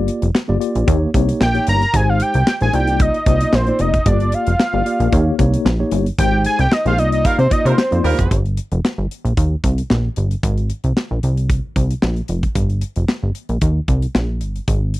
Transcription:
Already playing: tine electric piano A#3 F4 G4 D5
0.08 closed hi-hat
0.22 analog synth bass F1, closed hi-hat
0.35 snare, clap
0.48 analog synth bass G1, tine electric piano A#3 F4 G4 D5
0.60 tine electric piano A#3 F4 G4 D5, closed hi-hat
0.75 analog synth bass A#1, closed hi-hat
0.87 analog synth bass D#2, tine electric piano A#3 D#4 G4 C#5, kick, closed hi-hat
1.14 analog synth bass C2, tine electric piano A#3 D#4 G4 C#5, kick, closed hi-hat
1.29 closed hi-hat
1.41 analog synth bass A#1, analog synth lead G5, snare, clap
1.54 tine electric piano A#3 D#4 G4 C#5, closed hi-hat
1.67 analog synth bass G1, analog synth lead A#5, closed hi-hat
1.82 closed hi-hat
1.93 analog synth bass G#1, tine electric piano G#3 D#4 G4 C5, analog synth lead G#5, kick, closed hi-hat
2.09 analog synth lead F5
2.20 analog synth lead G5, closed hi-hat
2.34 analog synth bass C2, closed hi-hat
2.47 analog synth lead G5, snare, clap
2.61 analog synth bass A#1, tine electric piano G#3 D#4 G4 C5, analog synth lead G#5, closed hi-hat
2.73 analog synth bass C2, tine electric piano A#3 D#4 F4 D5, analog synth lead G5, closed hi-hat
2.87 closed hi-hat
3.00 analog synth lead D#5, kick, closed hi-hat
3.14 closed hi-hat
3.26 analog synth bass C2, tine electric piano A#3 D#4 F4 D5, analog synth lead D#5, kick, closed hi-hat
3.41 closed hi-hat
3.53 analog synth bass A#1, analog synth lead C5, snare, clap
3.67 tine electric piano A#3 D#4 F4 D5, closed hi-hat
3.79 analog synth bass F1, analog synth lead D#5, closed hi-hat
3.94 kick, closed hi-hat
4.06 analog synth bass G1, tine electric piano A#3 F4 G4 D5, analog synth lead D5, kick, closed hi-hat
4.20 closed hi-hat
4.32 analog synth lead F5, closed hi-hat
4.47 analog synth bass F1, closed hi-hat
4.60 snare, clap
4.73 analog synth bass G1, tine electric piano A#3 F4 G4 D5
4.86 tine electric piano A#3 F4 G4 D5, closed hi-hat
5.00 analog synth bass A#1, closed hi-hat
5.12 analog synth bass D#2, tine electric piano A#3 D#4 G4 C#5, kick, closed hi-hat
5.38 analog synth bass C2, tine electric piano A#3 D#4 G4 C#5, kick, closed hi-hat
5.54 closed hi-hat
5.65 analog synth bass A#1, snare, clap
5.79 tine electric piano A#3 D#4 G4 C#5
5.92 analog synth bass G1, closed hi-hat
6.06 closed hi-hat
6.18 analog synth bass G#1, tine electric piano G#3 D#4 G4 C5, analog synth lead G5, kick, closed hi-hat
6.45 analog synth lead G#5, closed hi-hat
6.59 analog synth bass C2, analog synth lead G5, closed hi-hat
6.72 analog synth lead D#5, snare, clap
6.85 analog synth bass A#1, tine electric piano G#3 D#4 G4 C5, horn section G#3 C4 G4 C5, analog synth lead F5, closed hi-hat
6.98 analog synth bass C2, tine electric piano A#3 D#4 F4 D5, analog synth lead D#5, closed hi-hat
7.12 analog synth lead D#5, closed hi-hat
7.25 horn section G3 A#3 F4 A#4, analog synth lead F5, kick, closed hi-hat
7.39 analog synth bass C3, analog synth lead C5, closed hi-hat
7.50 tine electric piano A#3 D#4 F4 D5, analog synth lead D#5, kick, closed hi-hat
7.65 analog synth bass C3, horn section G3 A#3 F4 A#4, analog synth lead C5, closed hi-hat
7.78 snare, clap
7.91 analog synth bass F2, tine electric piano A#3 D#4 F4 D5, closed hi-hat
8.04 analog synth bass D#2, horn section G3 A#3 F4 A#4, open hi-hat
8.19 analog synth bass F1, kick, closed hi-hat
8.31 analog synth bass G1, kick, closed hi-hat
8.46 closed hi-hat
8.57 closed hi-hat
8.72 analog synth bass F1, closed hi-hat
8.85 snare, clap
8.98 analog synth bass G1
9.11 closed hi-hat
9.25 analog synth bass A#1, closed hi-hat
9.37 analog synth bass D#2, kick, closed hi-hat
9.64 analog synth bass C2, kick, closed hi-hat
9.78 closed hi-hat
9.90 analog synth bass A#1, snare, clap
10.16 analog synth bass G1, closed hi-hat
10.31 closed hi-hat
10.43 analog synth bass G#1, kick, closed hi-hat
10.58 closed hi-hat
10.70 closed hi-hat
10.84 analog synth bass C2, closed hi-hat
10.97 snare, clap
11.11 analog synth bass A#1
11.23 analog synth bass C2, closed hi-hat
11.37 closed hi-hat
11.50 kick, closed hi-hat
11.76 analog synth bass C2, kick, closed hi-hat
11.91 closed hi-hat
12.02 analog synth bass A#1, snare, clap
12.16 closed hi-hat
12.28 analog synth bass F1, closed hi-hat
12.43 kick, closed hi-hat
12.55 analog synth bass G1, kick, closed hi-hat
12.70 closed hi-hat
12.81 closed hi-hat
12.96 analog synth bass F1, closed hi-hat
13.09 snare, clap
13.23 analog synth bass G1
13.35 closed hi-hat
13.49 analog synth bass A#1, closed hi-hat
13.61 analog synth bass D#2, kick, closed hi-hat
13.88 analog synth bass C2, kick, closed hi-hat
14.02 closed hi-hat
14.15 analog synth bass A#1, snare, clap
14.41 analog synth bass G1, closed hi-hat
14.56 closed hi-hat
14.68 analog synth bass G#1, kick, closed hi-hat
14.94 closed hi-hat

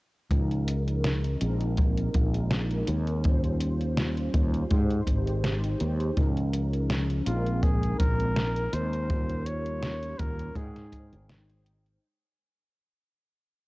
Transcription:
0.30 fretless electric bass C#2, analog polysynth F3 C#4 D#4 A#4, kick, closed hi-hat
0.51 closed hi-hat
0.68 closed hi-hat
0.88 closed hi-hat
1.04 snare, closed hi-hat
1.24 closed hi-hat
1.40 fretless electric bass A#1, analog polysynth G#3 C4 D#4 A#4, closed hi-hat
1.61 closed hi-hat
1.77 kick, closed hi-hat
1.97 closed hi-hat
2.14 fretless electric bass A#1, kick, closed hi-hat
2.34 closed hi-hat
2.51 snare, closed hi-hat
2.71 closed hi-hat
2.87 fretless electric bass D#2, closed hi-hat
3.07 closed hi-hat
3.23 analog polysynth G3 C#4 F4 C5, kick, closed hi-hat
3.44 closed hi-hat
3.60 closed hi-hat
3.81 closed hi-hat
3.97 snare, closed hi-hat
4.17 closed hi-hat
4.34 fretless electric bass D#2, kick, closed hi-hat
4.54 closed hi-hat
4.69 fretless electric bass G#2, analog polysynth G#3 D#4 G4 C5, kick, closed hi-hat
4.90 closed hi-hat
5.07 fretless electric bass G#1, kick, closed hi-hat
5.27 closed hi-hat
5.44 snare, closed hi-hat
5.64 closed hi-hat
5.80 fretless electric bass D#2, closed hi-hat
6.00 closed hi-hat
6.16 fretless electric bass C#2, analog polysynth F3 C#4 D#4 A#4, kick, closed hi-hat
6.37 closed hi-hat
6.53 closed hi-hat
6.73 closed hi-hat
6.90 snare, closed hi-hat
7.10 closed hi-hat
7.25 fretless electric bass A#1, analog polysynth G#3 C4 D#4 A#4, flugelhorn F4, closed hi-hat
7.46 closed hi-hat
7.63 flugelhorn G#4, kick, closed hi-hat
7.83 closed hi-hat
7.99 fretless electric bass A#1, flugelhorn A#4, kick, closed hi-hat
8.20 closed hi-hat
8.36 snare, closed hi-hat
8.56 closed hi-hat
8.73 fretless electric bass D#2, flugelhorn C5, closed hi-hat
8.93 closed hi-hat
9.08 analog polysynth G3 C#4 F4 A#4, kick, closed hi-hat
9.30 closed hi-hat
9.46 flugelhorn C#5, closed hi-hat
9.66 closed hi-hat
9.83 snare, closed hi-hat
10.03 closed hi-hat
10.19 fretless electric bass D#2, flugelhorn A#4, kick, closed hi-hat
10.39 closed hi-hat
10.54 fretless electric bass G#2, analog polysynth G#3 D#4 C5 G5, flugelhorn G#4, kick, closed hi-hat
10.76 snare, closed hi-hat
10.92 kick, closed hi-hat
11.13 fretless electric bass G#1, closed hi-hat
11.29 snare, closed hi-hat
11.50 closed hi-hat
11.66 closed hi-hat
11.86 closed hi-hat

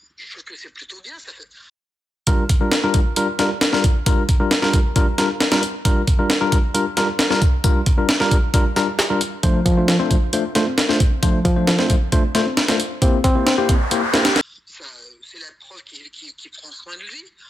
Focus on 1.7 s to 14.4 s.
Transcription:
2.27 tine electric piano G3 D4 F4 A#4, kick, closed hi-hat
2.49 kick, closed hi-hat
2.61 tine electric piano G3 D4 F4 A#4
2.72 snare, closed hi-hat
2.83 tine electric piano G3 D4 F4 A#4
2.94 kick, closed hi-hat
3.16 tine electric piano G3 D4 F4 A#4, closed hi-hat
3.39 tine electric piano G3 D4 F4 A#4, snare, closed hi-hat
3.61 snare, closed hi-hat
3.73 tine electric piano G3 D4 F4 A#4, snare
3.84 kick, closed hi-hat
4.06 tine electric piano G3 D4 F4 A#4, kick, closed hi-hat
4.29 kick, closed hi-hat
4.40 tine electric piano G3 D4 F4 A#4
4.51 snare, closed hi-hat
4.62 tine electric piano G3 D4 F4 A#4, snare
4.73 kick, closed hi-hat
4.96 tine electric piano G3 D4 F4 A#4, kick, closed hi-hat
5.18 tine electric piano G3 D4 F4 A#4, snare, closed hi-hat
5.40 snare, closed hi-hat
5.52 tine electric piano G3 D4 F4 A#4, snare, closed hi-hat
5.63 closed hi-hat
5.85 tine electric piano G3 D4 F4 A#4, kick, closed hi-hat
6.07 kick, closed hi-hat
6.19 tine electric piano G3 D4 F4 A#4
6.30 snare, closed hi-hat
6.41 tine electric piano G3 D4 F4 A#4
6.52 kick, closed hi-hat
6.74 tine electric piano G3 D4 F4 A#4, closed hi-hat
6.97 tine electric piano G3 D4 F4 A#4, snare, closed hi-hat
7.19 snare, closed hi-hat
7.30 tine electric piano G3 D4 F4 A#4, snare
7.42 kick, closed hi-hat
7.64 tine electric piano G3 D4 F4 A#4, kick, closed hi-hat
7.86 kick, closed hi-hat
7.98 tine electric piano G3 D4 F4 A#4
8.09 snare, closed hi-hat
8.20 tine electric piano G3 D4 F4 A#4, snare
8.31 kick, closed hi-hat
8.54 tine electric piano G3 D4 F4 A#4, kick, closed hi-hat
8.76 tine electric piano G3 D4 F4 A#4, snare, closed hi-hat
8.99 snare, closed hi-hat
9.10 tine electric piano G3 D4 F4 A#4
9.21 closed hi-hat
9.43 reed electric piano F3, tine electric piano A3 D4 F4 C5, kick, closed hi-hat
9.66 reed electric piano F3, kick, closed hi-hat
9.77 tine electric piano A3 D4 F4 C5
9.88 reed electric piano F3, snare, closed hi-hat
9.99 tine electric piano A3 D4 F4 C5, reed electric piano C4
10.11 reed electric piano F3, kick, closed hi-hat
10.33 tine electric piano A3 D4 F4 C5, closed hi-hat
10.55 tine electric piano A3 D4 F4 C5, reed electric piano A3, snare, closed hi-hat
10.67 reed electric piano C4
10.78 snare, closed hi-hat
10.89 tine electric piano A3 D4 F4 C5, snare
11.00 kick, closed hi-hat
11.23 reed electric piano F3, tine electric piano A3 D4 F4 C5, kick, closed hi-hat
11.45 reed electric piano F3, kick, closed hi-hat
11.56 tine electric piano A3 D4 F4 C5
11.67 reed electric piano F3, snare, closed hi-hat
11.79 tine electric piano A3 D4 F4 C5, reed electric piano C4, snare
11.90 reed electric piano F3, kick, closed hi-hat
12.12 tine electric piano A3 D4 F4 C5, kick, closed hi-hat
12.35 reed electric piano A3, tine electric piano A3 D4 F4 C5, snare, closed hi-hat
12.46 reed electric piano C4
12.57 snare, closed hi-hat
12.68 tine electric piano A3 D4 F4 C5, snare, closed hi-hat
12.80 closed hi-hat
13.02 tine electric piano A#3 E4 G4 C5, reed electric piano C4, kick, closed hi-hat, riser
13.24 reed electric piano C4, kick, closed hi-hat
13.35 tine electric piano A#3 E4 G4 C5
13.46 reed electric piano C4, snare, closed hi-hat
13.58 tine electric piano A#3 E4 G4 C5, reed electric piano G4
13.69 reed electric piano C4, kick, closed hi-hat
13.91 tine electric piano A#3 E4 G4 C5, closed hi-hat
14.13 tine electric piano A#3 E4 G4 C5, reed electric piano E4, snare, closed hi-hat
14.25 reed electric piano G4, snare, closed hi-hat
14.36 snare, closed hi-hat

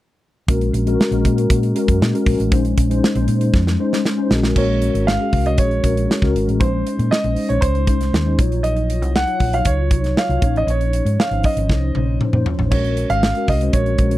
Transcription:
0.48 fingered electric bass A#1, tine electric piano G#3 C#4 F#4 A#4, kick, closed hi-hat
0.61 closed hi-hat
0.73 fingered electric bass A#1, closed hi-hat
0.87 tine electric piano G#3 C#4 F#4 A#4, closed hi-hat
1.01 snare
1.11 fingered electric bass A#1, tine electric piano G#3 C#4 F#4 A#4, closed hi-hat
1.25 fingered electric bass A#2, kick, closed hi-hat
1.38 closed hi-hat
1.50 fingered electric bass A#2, kick, closed hi-hat
1.63 closed hi-hat
1.75 tine electric piano G#3 C#4 F#4 A#4, closed hi-hat
1.88 fingered electric bass F#2, kick, closed hi-hat
2.01 fingered electric bass A#2, snare
2.13 tine electric piano G#3 C#4 F#4 A#4, closed hi-hat
2.26 fingered electric bass A#1, kick, open hi-hat
2.40 fingered electric bass A1, closed hi-hat
2.51 fingered electric bass A#1, tine electric piano G#3 C#4 D#4 C5, kick, closed hi-hat
2.65 closed hi-hat
2.78 fingered electric bass A#1, kick, closed hi-hat
2.90 tine electric piano G#3 C#4 D#4 C5, closed hi-hat
3.04 snare
3.15 fingered electric bass A#1, tine electric piano G#3 C#4 D#4 C5, closed hi-hat
3.28 fingered electric bass A#2, closed hi-hat
3.41 closed hi-hat
3.54 fingered electric bass F2, kick, snare
3.67 snare
3.80 tine electric piano G#3 C#4 D#4 C5
3.93 snare
4.05 snare
4.17 tine electric piano G#3 C#4 D#4 C5
4.30 fingered electric bass A#1, tine electric piano G#3 C#4 F#4 A#4, snare
4.43 snare
4.56 fingered electric bass A#1, tine electric piano G#3 C#4 F#4 A#4, grand piano C#5, kick, crash
4.82 closed hi-hat
4.94 fingered electric bass G#1, closed hi-hat
5.07 grand piano F5, snare
5.20 tine electric piano G#3 C#4 F#4 G#4
5.33 fingered electric bass C2, kick, open hi-hat
5.45 tine electric piano G#3 C#4 F#4 C#5, grand piano D#5, closed hi-hat
5.58 fingered electric bass A#1, grand piano C#5, kick, closed hi-hat
5.71 closed hi-hat
5.84 fingered electric bass A#1, tine electric piano G#3 C#4 F#4 A#4, kick, closed hi-hat
5.97 closed hi-hat
6.11 snare
6.22 fingered electric bass C#2, tine electric piano G#3 C#4 F#4 A#4, kick, snare
6.35 fingered electric bass G#1, closed hi-hat
6.48 fingered electric bass A1, closed hi-hat
6.60 fingered electric bass A#1, tine electric piano G#3 C#4 D#4, grand piano C5, kick, closed hi-hat
6.67 tine electric piano C5
6.87 closed hi-hat
6.99 fingered electric bass A#2, closed hi-hat
7.11 grand piano D#5, snare
7.24 fingered electric bass A#1, tine electric piano G#3 C#4 D#4 C5, closed hi-hat
7.36 open hi-hat
7.49 fingered electric bass A#1, tine electric piano G#3 C#4 D#4 C5, grand piano C#5, closed hi-hat
7.61 fingered electric bass C#2, grand piano C5, kick, closed hi-hat
7.75 closed hi-hat
7.87 fingered electric bass C2, tine electric piano G#3 C#4 D#4 C5, kick, closed hi-hat
8.01 snare, closed hi-hat
8.13 fingered electric bass D#2, snare
8.26 tine electric piano G#3 C#4 D#4 C5
8.38 fingered electric bass A#1, tine electric piano F#3 D#4 F4 C#5, kick, closed hi-hat
8.52 closed hi-hat
8.63 grand piano D#5, closed hi-hat
8.77 closed hi-hat
8.90 closed hi-hat
9.02 fingered electric bass C2, closed hi-hat
9.16 grand piano F#5, snare
9.27 tine electric piano F#3 D#4 F4 C#5, closed hi-hat
9.40 fingered electric bass A#1, kick, open hi-hat
9.52 tine electric piano F#3 D#4 F4 C#5, grand piano F5, closed hi-hat
9.65 fingered electric bass C#2, grand piano C#5, kick, closed hi-hat
9.91 fingered electric bass C2, tine electric piano F#3 D#4 F4 C#5, kick, closed hi-hat
10.04 snare, closed hi-hat
10.17 grand piano F5, snare
10.29 fingered electric bass C2, tine electric piano F#3 D#4 F4 C#5, closed hi-hat
10.41 fingered electric bass A#1, tine electric piano F3 C#4 D#4 C#5, kick, closed hi-hat
10.54 fingered electric bass A1, grand piano D#5, closed hi-hat
10.67 fingered electric bass A#1, grand piano C#5, closed hi-hat
10.81 closed hi-hat
10.93 closed hi-hat
11.05 fingered electric bass G#2, closed hi-hat
11.20 grand piano F5, snare
11.31 fingered electric bass G#1, tine electric piano F3 C#4 D#4 C5, closed hi-hat
11.43 grand piano D#5, kick, open hi-hat
11.56 fingered electric bass G#1, tine electric piano F3 C#4 D#4 C5, closed hi-hat
11.69 fingered electric bass C2, kick, snare
11.95 fingered electric bass A#1, tine electric piano F3 C#4 D#4 C5, high tom
12.21 mid tom
12.33 fingered electric bass A#2, tine electric piano F3 C#4 D#4 C5, mid tom
12.46 floor tom
12.59 fingered electric bass A1, floor tom
12.71 fingered electric bass A#1, tine electric piano G#3 C#4 F#4 A#4, grand piano C#5, kick, crash
12.84 closed hi-hat
12.97 closed hi-hat
13.10 fingered electric bass G#1, grand piano F5, closed hi-hat
13.23 snare
13.35 tine electric piano G#3 C#4 F#4 A#4, closed hi-hat
13.48 fingered electric bass C2, grand piano D#5, kick, open hi-hat
13.61 tine electric piano G#3 C#4 F#4 C5, closed hi-hat
13.73 fingered electric bass A#1, grand piano C#5, kick, closed hi-hat
13.86 closed hi-hat
13.98 fingered electric bass A#1, tine electric piano G#3 C#4 F#4 A#4, kick, closed hi-hat
14.11 closed hi-hat

